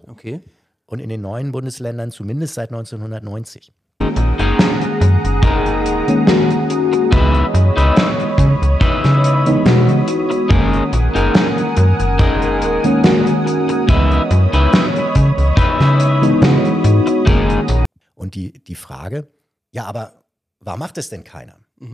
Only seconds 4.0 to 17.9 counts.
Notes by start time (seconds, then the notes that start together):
Already playing: D#3 G#3 A#3 C#4 G#4 F#5 A#5 D#6
4.16 A#1, closed hi-hat
4.39 F#1 D#4 G#4 A#4, closed hi-hat
4.59 snare, closed hi-hat
4.81 closed hi-hat
5.01 F#2, muted clean electric guitar stroke, closed hi-hat
5.24 F#1, closed hi-hat
5.43 D#4 G#4 A#4, kick, closed hi-hat
5.66 closed hi-hat
5.85 D#1, closed hi-hat
6.07 D#3 G#3 A#3 C#4, closed hi-hat
6.27 D#3 G#3 A#3 F#4, snare, closed hi-hat
6.51 closed hi-hat
6.70 muted clean electric guitar stroke, closed hi-hat
6.93 muted clean electric guitar stroke, closed hi-hat
7.11 C#2 E3 G#3 B3 D#4 E4 B4 C#5 D#5 B5 D#6, kick, closed hi-hat
7.35 closed hi-hat
7.54 F#2, closed hi-hat
7.77 C#2 D#4 E4 B4, closed hi-hat
7.97 snare, closed hi-hat
8.20 closed hi-hat
8.38 C#3, muted clean electric guitar stroke, kick, closed hi-hat
8.62 C#2, closed hi-hat
8.81 D#4 E4 B4, kick, closed hi-hat
9.04 C#3, snare, closed hi-hat
9.24 closed hi-hat
9.45 E3 G#3 B3 D#4, closed hi-hat
9.65 B2 E3 G#3 B3 F#4, snare, closed hi-hat
9.88 C#3, closed hi-hat
10.08 muted clean electric guitar stroke, closed hi-hat
10.30 muted clean electric guitar stroke, closed hi-hat
10.49 F#1 D#3 G#3 A#3 C#4 D#4 G#4 A#4 F#5 G#5, kick, closed hi-hat
10.73 closed hi-hat
10.93 A#1, closed hi-hat
11.15 F#1 D#4 G#4 A#4, closed hi-hat
11.35 snare, closed hi-hat
11.58 closed hi-hat
11.77 F#2, muted clean electric guitar stroke, closed hi-hat
12.00 F#1, closed hi-hat
12.19 D#4 G#4 A#4, kick, closed hi-hat
12.42 closed hi-hat
12.62 D#1, closed hi-hat
12.84 D#3 G#3 A#3 C#4, closed hi-hat
13.03 D#3 G#3 A#3 F#4, snare, closed hi-hat
13.27 closed hi-hat
13.46 muted clean electric guitar stroke, closed hi-hat
13.69 muted clean electric guitar stroke, closed hi-hat
13.87 C#2 E3 G#3 B3 D#4 E4 B4 C#5 D#5 B5, kick, closed hi-hat
14.11 closed hi-hat
14.31 F#2, closed hi-hat
14.53 C#2 D#4 E4 B4, closed hi-hat
14.73 snare, closed hi-hat
14.96 closed hi-hat
15.15 C#3, muted clean electric guitar stroke, kick, closed hi-hat
15.38 C#2, closed hi-hat
15.57 D#4 E4 B4, kick, closed hi-hat
15.80 C#3, snare, closed hi-hat
16.00 closed hi-hat
16.22 E3 G#3 B3 D#4, closed hi-hat
16.41 C#3 E3 G#3 B3 F#4, snare, closed hi-hat
16.65 closed hi-hat
16.84 G#2, muted clean electric guitar stroke, closed hi-hat
17.07 muted clean electric guitar stroke, closed hi-hat
17.25 F#1 D#3 G#3 A#3 C#4 D#4 G#4 A#4 F#5 A#5, kick, closed hi-hat, tambourine
17.50 closed hi-hat
17.68 A#1, closed hi-hat, tambourine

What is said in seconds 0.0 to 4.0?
Okay. Und in den neuen Bundesländern zumindest seit 1990.